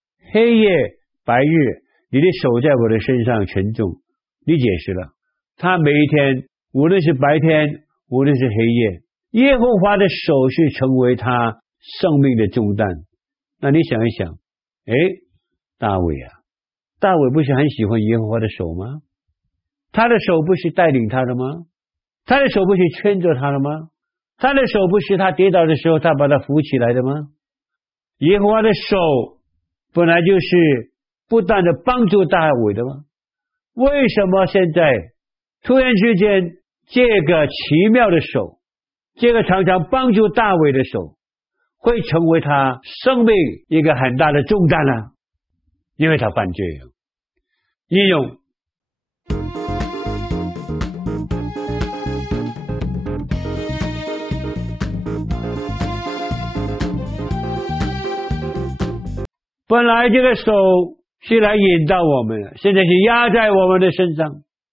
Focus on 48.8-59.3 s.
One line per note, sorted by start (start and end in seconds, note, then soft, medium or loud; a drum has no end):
49.30 49.47 F1 medium
49.30 49.46 D#4 medium
49.30 51.02 F4 medium
49.30 49.42 G#4 medium
49.30 49.41 A#4 medium
49.30 51.02 F5 loud
49.30 kick loud
49.30 closed hi-hat medium
49.30 muted conga soft
49.43 muted clean electric guitar stroke soft
49.55 49.67 D#4 medium
49.55 49.67 G#4 medium
49.55 49.68 A#4 medium
49.55 open hi-hat medium
49.55 muted conga soft
49.68 49.77 F1 medium
49.68 49.79 D#4 soft
49.68 49.80 G#4 soft
49.68 49.80 C5 soft
49.68 closed hi-hat soft
49.80 kick loud
49.80 snare loud
49.80 clap medium
49.80 closed hi-hat medium
49.80 high conga medium
49.93 50.04 D#4 medium
49.93 50.04 G#4 medium
49.93 50.05 A#4 medium
50.05 50.23 G#1 medium
50.05 50.17 D#4 medium
50.05 50.18 G#4 medium
50.05 50.17 A#4 medium
50.05 open hi-hat medium
50.18 muted clean electric guitar stroke medium
50.18 closed hi-hat soft
50.30 50.48 F2 medium
50.30 50.46 D#4 medium
50.30 50.43 G#4 medium
50.30 50.43 A#4 medium
50.30 kick medium
50.30 closed hi-hat medium
50.30 muted conga soft
50.44 muted clean electric guitar stroke soft
50.55 muted clean electric guitar stroke soft
50.55 open hi-hat medium
50.55 muted conga soft
50.55 low conga medium
50.68 50.77 D#2 medium
50.68 50.80 D#4 soft
50.68 50.81 G#4 medium
50.68 50.81 A#4 medium
50.68 closed hi-hat soft
50.81 muted clean electric guitar stroke soft
50.81 kick loud
50.81 snare medium
50.81 clap medium
50.81 closed hi-hat medium
50.81 high conga medium
50.94 muted clean electric guitar stroke soft
50.94 high conga medium
51.06 51.23 A1 medium
51.06 51.22 D#4 medium
51.06 51.18 G#4 medium
51.06 51.18 A#4 medium
51.06 open hi-hat medium
51.18 muted clean electric guitar stroke medium
51.18 closed hi-hat soft
51.30 51.48 A#1 loud
51.30 51.46 D4 medium
51.30 53.03 G#4 medium
51.30 51.42 G#4 medium
51.30 51.41 C5 medium
51.30 53.02 G#5 loud
51.30 kick loud
51.30 closed hi-hat medium
51.30 muted conga soft
51.43 muted clean electric guitar stroke soft
51.56 51.68 D4 medium
51.56 51.67 G#4 medium
51.56 51.67 C5 medium
51.56 open hi-hat medium
51.68 51.77 A#1 medium
51.68 51.79 D4 soft
51.68 51.79 G#4 medium
51.68 51.80 D5 medium
51.68 closed hi-hat soft
51.81 kick loud
51.81 snare loud
51.81 clap medium
51.81 closed hi-hat medium
51.81 high conga medium
51.93 52.05 D4 medium
51.93 52.05 G#4 medium
51.93 52.05 C5 medium
52.06 52.23 C2 medium
52.06 52.18 D4 medium
52.06 52.18 G#4 medium
52.06 52.18 C5 medium
52.06 open hi-hat medium
52.19 muted clean electric guitar stroke soft
52.19 closed hi-hat soft
52.31 52.48 A#2 medium
52.31 52.47 D4 medium
52.31 52.43 G#4 medium
52.31 52.42 C5 medium
52.31 kick medium
52.31 snare soft
52.31 muted conga soft
52.31 low conga medium
52.43 muted clean electric guitar stroke soft
52.43 snare soft
52.56 muted clean electric guitar stroke soft
52.56 muted conga soft
52.56 low conga medium
52.69 52.77 A#1 medium
52.69 52.80 D4 soft
52.69 52.80 G#4 soft
52.69 52.81 C5 medium
52.69 high tom medium
52.81 52.98 C2 medium
52.81 muted clean electric guitar stroke soft
52.81 kick loud
52.81 mid tom medium
52.81 high conga medium
52.94 muted clean electric guitar stroke soft
52.94 high conga medium
53.06 53.23 E1 medium
53.06 53.21 D4 medium
53.06 53.18 G#4 medium
53.06 53.18 C5 medium
53.06 floor tom medium
53.19 muted clean electric guitar stroke soft
53.19 floor tom medium
53.31 53.57 F1 loud
53.31 55.02 D#4 loud
53.31 55.02 D#5 loud
53.31 muted clean electric guitar stroke soft
53.31 kick loud
53.31 crash medium
53.31 muted conga medium
53.45 53.56 D#4 medium
53.45 53.56 G#4 medium
53.45 53.57 A#4 medium
53.56 53.69 D#4 medium
53.56 53.69 G#4 medium
53.56 53.68 A#4 medium
53.56 open hi-hat medium
53.56 muted conga soft
53.69 53.77 C2 medium
53.69 muted clean electric guitar stroke soft
53.69 closed hi-hat soft
53.81 53.98 A#1 medium
53.81 muted clean electric guitar stroke soft
53.81 kick loud
53.81 snare loud
53.81 clap loud
53.81 clap medium
53.81 closed hi-hat medium
53.81 high conga medium
53.95 muted clean electric guitar stroke soft
54.06 54.19 D#4 medium
54.06 54.19 G#4 medium
54.06 54.18 A#4 medium
54.06 open hi-hat medium
54.19 54.30 D#4 soft
54.19 54.31 G#4 soft
54.19 54.31 A#4 medium
54.19 closed hi-hat soft
54.31 54.48 C2 medium
54.31 muted clean electric guitar stroke soft
54.31 kick loud
54.31 closed hi-hat medium
54.31 muted conga soft
54.44 54.54 D#4 medium
54.44 54.55 G#4 medium
54.44 54.55 A#4 medium
54.56 54.73 A#1 medium
54.56 muted clean electric guitar stroke soft
54.56 open hi-hat medium
54.56 muted conga medium
54.68 muted clean electric guitar stroke soft
54.68 closed hi-hat soft
54.81 54.98 G#1 medium
54.81 muted clean electric guitar stroke soft
54.81 kick loud
54.81 snare loud
54.81 clap loud
54.81 clap medium
54.81 closed hi-hat medium
54.81 high conga medium
54.94 muted clean electric guitar stroke soft
54.94 high conga medium
55.06 55.31 A1 medium
55.06 55.21 D#4 medium
55.06 55.18 G#4 medium
55.06 55.17 A#4 medium
55.06 open hi-hat medium
55.18 muted clean electric guitar stroke soft
55.18 closed hi-hat soft
55.30 55.57 A#1 loud
55.30 56.89 F4 loud
55.30 56.89 F5 loud
55.30 muted clean electric guitar stroke soft
55.30 kick loud
55.30 closed hi-hat medium
55.30 muted conga soft
55.43 55.55 D4 medium
55.43 55.56 G#4 medium
55.43 55.56 C5 medium
55.55 55.68 D4 medium
55.55 55.68 G#4 medium
55.55 55.68 C5 medium
55.55 open hi-hat medium
55.55 muted conga soft
55.68 55.77 G#1 medium
55.68 muted clean electric guitar stroke soft
55.68 closed hi-hat soft
55.81 55.98 G#1 medium
55.81 muted clean electric guitar stroke soft
55.81 kick loud
55.81 snare loud
55.81 clap medium
55.81 closed hi-hat medium
55.81 high conga medium
55.94 muted clean electric guitar stroke soft
56.06 56.19 D4 medium
56.06 56.19 G#4 medium
56.06 56.18 C5 medium
56.06 open hi-hat medium
56.19 56.30 D4 medium
56.19 56.31 G#4 medium
56.19 56.31 C5 medium
56.19 closed hi-hat soft
56.31 56.48 A#1 medium
56.31 muted clean electric guitar stroke soft
56.31 kick loud
56.31 closed hi-hat medium
56.31 muted conga soft
56.31 low conga medium
56.43 muted clean electric guitar stroke soft
56.55 56.73 G#1 medium
56.55 56.68 D4 medium
56.55 56.67 G#4 medium
56.55 56.67 C5 medium
56.55 open hi-hat medium
56.55 muted conga soft
56.68 56.79 D4 medium
56.68 56.80 G#4 medium
56.68 56.80 C5 medium
56.68 closed hi-hat soft
56.80 56.96 D4 medium
56.80 56.93 G#4 medium
56.80 56.92 C5 medium
56.80 kick loud
56.80 snare loud
56.80 clap loud
56.80 clap medium
56.80 closed hi-hat medium
56.80 high conga medium
56.93 57.02 C2 medium
56.93 57.06 C4 medium
56.93 muted clean electric guitar stroke soft
56.93 high conga medium
56.98 57.06 C5 medium
57.05 57.15 G#1 medium
57.05 57.14 D4 medium
57.05 57.14 D5 medium
57.05 muted clean electric guitar stroke soft
57.05 snare soft
57.05 open hi-hat medium
57.14 57.22 D#4 medium
57.14 57.23 D#5 medium
57.18 57.27 A1 medium
57.18 57.30 D4 medium
57.18 57.31 G#4 medium
57.18 57.30 C5 medium
57.18 57.31 F5 medium
57.18 closed hi-hat soft
57.23 57.31 F4 medium
57.31 57.56 A#1 medium
57.31 59.02 G4 loud
57.31 59.02 G5 loud
57.31 muted clean electric guitar stroke soft
57.31 kick loud
57.31 closed hi-hat medium
57.31 muted conga medium
57.43 57.55 F4 medium
57.43 57.56 G4 medium
57.43 57.56 C5 medium
57.56 57.68 F4 medium
57.56 57.68 G4 medium
57.56 57.67 C5 medium
57.56 open hi-hat medium
57.68 57.77 D#2 medium
57.68 muted clean electric guitar stroke soft
57.68 closed hi-hat soft
57.80 57.98 C2 medium
57.80 muted clean electric guitar stroke soft
57.80 kick loud
57.80 snare loud
57.80 clap medium
57.80 closed hi-hat medium
57.80 high conga medium
57.92 muted clean electric guitar stroke soft
58.04 58.16 F4 medium
58.04 58.16 G4 medium
58.04 58.15 C5 medium
58.04 open hi-hat medium
58.17 58.29 F4 medium
58.17 58.29 G4 medium
58.17 58.29 C5 medium
58.17 closed hi-hat soft
58.30 58.48 D#2 medium
58.30 muted clean electric guitar stroke soft
58.30 kick medium
58.30 closed hi-hat medium
58.30 muted conga soft
58.42 58.53 F4 medium
58.42 58.54 G4 medium
58.42 58.54 C5 medium
58.54 58.73 C2 medium
58.54 58.67 F4 medium
58.54 58.67 G4 medium
58.54 58.66 C5 medium
58.54 open hi-hat medium
58.54 muted conga medium
58.67 muted clean electric guitar stroke soft
58.67 closed hi-hat soft
58.80 58.98 A#1 medium
58.80 58.96 F4 medium
58.80 58.92 G4 medium
58.80 58.91 C5 medium
58.80 kick loud
58.80 snare loud
58.80 clap loud
58.80 clap medium
58.80 closed hi-hat medium
58.80 high conga medium
58.93 muted clean electric guitar stroke medium
58.93 high conga medium
59.05 59.23 G1 medium
59.05 muted clean electric guitar stroke soft
59.05 open hi-hat medium
59.17 59.25 F4 medium
59.17 59.25 G4 medium
59.17 59.25 C5 medium
59.17 closed hi-hat soft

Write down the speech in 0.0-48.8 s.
黑夜白日，你的手在我的身上沉重，你解释了，他每一天无论是白天无论是黑夜，耶和华的手是成为他生命的重担。那你想一想，哎，大卫啊，大卫不是很喜欢耶和华的手吗？他的手不是带领他的吗？他的手不是牵着他的吗？他的手不是他跌倒的时候他把他扶起来的吗？耶和华的手本来就是不断的帮助大卫的吗？为什么现在突然之间这个奇妙的手，这个常常帮助大卫的手？会成为他生命一个很大的重担呢，因为他犯罪了。应用